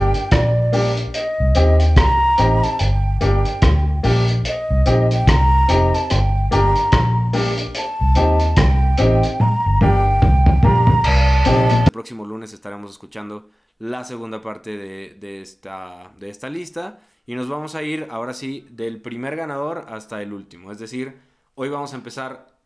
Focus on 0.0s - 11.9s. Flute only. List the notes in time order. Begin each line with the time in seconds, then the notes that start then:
Already playing: G5
0.32 D5
1.15 D#5
1.80 G5
1.97 A#5
2.63 A5
2.80 G5
3.21 G5
4.48 D#5
5.13 G5
5.29 A#5
5.94 A5
6.11 G5
6.52 A#5
7.78 A5
8.59 G5
9.41 A#5
9.82 G5
10.64 A#5
11.05 A5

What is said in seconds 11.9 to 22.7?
próximo lunes estaremos escuchando la segunda parte de, esta, de esta lista. Y nos vamos a ir ahora sí del primer ganador hasta el último. Es decir, hoy vamos a empezar